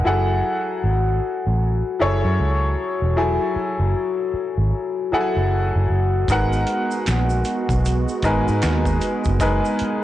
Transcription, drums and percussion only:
6.28 kick, closed hi-hat, shaker
6.53 shaker
6.67 closed hi-hat
6.91 shaker
7.06 finger snap, snare, closed hi-hat, shaker
7.30 shaker
7.45 closed hi-hat, shaker
7.69 kick, closed hi-hat, shaker
7.85 closed hi-hat, shaker
8.08 shaker
8.22 kick, closed hi-hat, shaker
8.48 shaker
8.62 finger snap, snare, closed hi-hat, shaker
8.85 kick, shaker
9.01 closed hi-hat, shaker
9.24 kick, shaker
9.40 kick, closed hi-hat, shaker
9.65 shaker
9.79 closed hi-hat

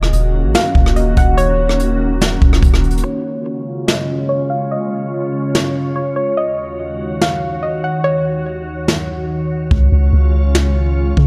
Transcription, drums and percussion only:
0.03 cross-stick
0.13 closed hi-hat
0.54 snare, closed hi-hat
0.75 kick
0.86 cross-stick
0.96 closed hi-hat
1.17 kick, closed hi-hat
1.38 closed hi-hat
1.69 cross-stick
1.80 closed hi-hat
2.21 snare, closed hi-hat
2.42 kick
2.53 cross-stick
2.63 kick, closed hi-hat
2.74 cross-stick
2.84 closed hi-hat
2.91 closed hi-hat
2.98 closed hi-hat
3.88 snare
5.55 snare
7.21 snare
8.88 snare
9.71 kick
10.55 snare
11.17 kick

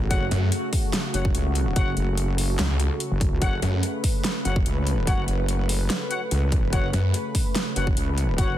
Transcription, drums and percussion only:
0.11 kick, closed hi-hat
0.31 closed hi-hat
0.52 closed hi-hat
0.73 kick, open hi-hat
0.93 snare, closed hi-hat
1.14 closed hi-hat
1.25 kick
1.35 closed hi-hat
1.55 closed hi-hat
1.76 kick, closed hi-hat
1.97 closed hi-hat
2.17 closed hi-hat
2.38 open hi-hat
2.59 snare, closed hi-hat
2.80 closed hi-hat
3.00 closed hi-hat
3.21 kick, closed hi-hat
3.42 kick, closed hi-hat
3.62 closed hi-hat
3.83 closed hi-hat
4.04 kick, open hi-hat
4.24 snare, closed hi-hat
4.45 closed hi-hat
4.56 kick
4.66 closed hi-hat
4.87 closed hi-hat
5.07 kick, closed hi-hat
5.28 closed hi-hat
5.49 closed hi-hat
5.69 open hi-hat
5.90 snare, closed hi-hat
6.11 closed hi-hat
6.31 closed hi-hat
6.52 kick, closed hi-hat
6.73 kick, closed hi-hat
6.93 closed hi-hat
7.14 closed hi-hat
7.35 kick, open hi-hat
7.55 snare, closed hi-hat
7.76 closed hi-hat
7.87 kick
7.97 closed hi-hat
8.18 closed hi-hat
8.38 kick, closed hi-hat

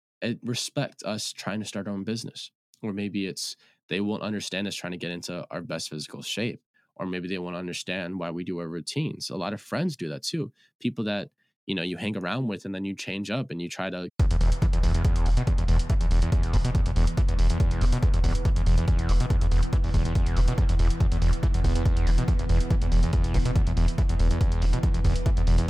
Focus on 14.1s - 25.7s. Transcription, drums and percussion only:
14.20 kick, closed hi-hat
14.31 closed hi-hat
14.41 open hi-hat
14.52 closed hi-hat
14.62 kick, closed hi-hat
14.73 closed hi-hat
14.83 kick, open hi-hat
14.94 closed hi-hat
15.05 kick, closed hi-hat
15.16 closed hi-hat
15.26 open hi-hat
15.37 closed hi-hat
15.47 kick, closed hi-hat
15.58 closed hi-hat
15.68 open hi-hat
15.79 closed hi-hat
15.90 kick, closed hi-hat
16.01 closed hi-hat
16.11 open hi-hat
16.22 closed hi-hat
16.32 kick, closed hi-hat
16.43 closed hi-hat
16.53 kick, open hi-hat
16.65 closed hi-hat
16.75 kick, closed hi-hat
16.86 closed hi-hat
16.96 open hi-hat
17.07 closed hi-hat
17.17 kick, closed hi-hat
17.29 closed hi-hat
17.39 open hi-hat
17.50 closed hi-hat
17.60 kick, closed hi-hat
17.71 closed hi-hat
17.81 open hi-hat
17.92 closed hi-hat
18.03 kick, closed hi-hat
18.14 closed hi-hat
18.24 kick, open hi-hat
18.35 closed hi-hat
18.45 kick, closed hi-hat
18.56 closed hi-hat
18.66 open hi-hat
18.78 closed hi-hat
18.88 kick, closed hi-hat
18.99 closed hi-hat
19.09 open hi-hat
19.20 closed hi-hat
19.30 kick, closed hi-hat
19.41 closed hi-hat
19.51 open hi-hat
19.63 closed hi-hat
19.73 kick, closed hi-hat
19.84 open hi-hat
19.94 kick, open hi-hat
20.05 closed hi-hat
20.15 kick, closed hi-hat
20.26 closed hi-hat
20.37 open hi-hat
20.48 closed hi-hat
20.58 kick, closed hi-hat
20.69 closed hi-hat
20.79 open hi-hat
20.90 closed hi-hat
21.00 kick, closed hi-hat
21.12 closed hi-hat
21.22 open hi-hat
21.33 closed hi-hat
21.43 kick, closed hi-hat
21.54 closed hi-hat
21.64 kick, open hi-hat
21.75 closed hi-hat
21.85 kick, closed hi-hat
21.97 closed hi-hat
22.07 open hi-hat
22.18 closed hi-hat
22.28 kick, closed hi-hat
22.39 closed hi-hat
22.49 open hi-hat
22.60 closed hi-hat
22.71 kick, closed hi-hat
22.82 closed hi-hat
22.92 open hi-hat
23.03 closed hi-hat
23.13 kick, closed hi-hat
23.24 closed hi-hat
23.34 kick, open hi-hat
23.45 closed hi-hat
23.56 kick, closed hi-hat
23.67 closed hi-hat
23.77 open hi-hat
23.88 closed hi-hat
23.98 kick, closed hi-hat
24.09 closed hi-hat
24.19 open hi-hat
24.31 closed hi-hat
24.41 kick, closed hi-hat
24.52 closed hi-hat
24.62 open hi-hat
24.73 closed hi-hat
24.83 kick, closed hi-hat
24.94 closed hi-hat
25.04 kick, open hi-hat
25.16 closed hi-hat
25.26 kick, closed hi-hat
25.37 closed hi-hat
25.47 open hi-hat
25.58 closed hi-hat

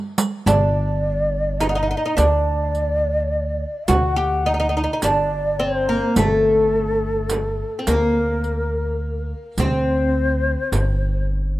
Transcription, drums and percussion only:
0.18 riq
0.47 riq, frame drum
1.60 riq, frame drum
2.18 riq, frame drum
2.75 riq
3.88 riq, frame drum
5.02 riq, frame drum
6.16 riq, frame drum
7.30 riq, frame drum
7.87 riq, frame drum
8.44 riq
9.58 riq, frame drum
10.73 riq, frame drum

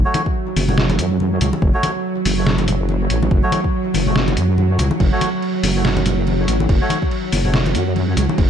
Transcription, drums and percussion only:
0.14 closed hi-hat, high conga
0.26 kick
0.56 open hi-hat, high conga, shaker
0.69 low conga
0.78 snare
0.90 closed hi-hat, high conga
0.99 closed hi-hat, shaker
1.20 high conga
1.41 closed hi-hat, low conga, shaker
1.53 high conga
1.62 kick
1.83 closed hi-hat, high conga
2.25 open hi-hat, high conga, shaker
2.47 snare
2.58 closed hi-hat, high conga
2.68 closed hi-hat, low conga, shaker
2.89 high conga
3.10 closed hi-hat
3.23 high conga
3.31 kick
3.52 closed hi-hat, high conga
3.64 kick
3.94 open hi-hat, high conga, shaker
4.07 low conga
4.16 snare
4.28 closed hi-hat, high conga
4.37 closed hi-hat, shaker
4.58 high conga
4.79 closed hi-hat, low conga, shaker
4.91 high conga
5.00 kick, crash
5.21 closed hi-hat, high conga
5.42 crash
5.64 open hi-hat, high conga, shaker
5.85 snare, crash
5.97 closed hi-hat, high conga
6.06 closed hi-hat, low conga, shaker
6.27 crash, high conga
6.48 closed hi-hat
6.60 high conga
6.69 kick, crash
6.90 closed hi-hat, high conga
7.02 kick
7.11 crash
7.32 open hi-hat, high conga, shaker
7.45 low conga
7.54 snare, crash
7.66 closed hi-hat, high conga
7.75 closed hi-hat, shaker
7.96 crash, high conga
8.17 closed hi-hat, low conga, shaker
8.29 high conga
8.38 kick, crash

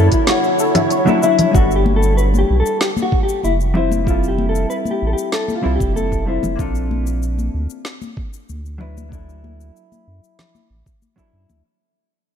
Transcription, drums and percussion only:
0.12 kick, closed hi-hat, cabasa
0.27 snare, closed hi-hat, cabasa
0.44 cabasa
0.59 cabasa
0.75 closed hi-hat, low conga, cabasa
0.90 closed hi-hat, cabasa
1.07 high conga, cabasa
1.23 cabasa
1.39 closed hi-hat, low conga, cabasa
1.55 kick, cabasa
1.71 cabasa
1.86 high conga
2.03 cabasa
2.18 cabasa
2.34 high conga, cabasa
2.66 cabasa
2.81 snare, cabasa
2.97 high conga, cabasa
3.12 kick
3.29 cabasa
3.43 high conga, cabasa
3.61 cabasa
3.75 low conga
3.92 high conga, cabasa
4.07 kick, cabasa
4.24 cabasa
4.38 high conga
4.55 cabasa
4.71 cabasa
4.85 high conga, cabasa
5.18 cabasa
5.32 snare, cabasa
5.48 high conga, cabasa
5.80 kick, cabasa
5.96 high conga, cabasa
6.12 kick, cabasa
6.43 high conga, low conga, cabasa
6.59 kick, cabasa
6.75 cabasa
6.91 high conga
7.07 cabasa
7.23 cabasa
7.38 high conga, cabasa
7.70 cabasa
7.85 snare, cabasa
8.02 high conga, cabasa
8.17 kick
8.33 cabasa
8.49 high conga, cabasa
8.65 cabasa
8.80 low conga
8.97 high conga, cabasa
9.12 kick, cabasa
9.29 cabasa
9.44 high conga
9.61 cabasa
9.76 cabasa
9.92 high conga, cabasa
10.24 cabasa
10.39 snare, low conga, cabasa
10.55 high conga, cabasa
10.86 kick, cabasa
11.02 high conga, cabasa
11.18 kick, cabasa
11.50 high conga, low conga, cabasa

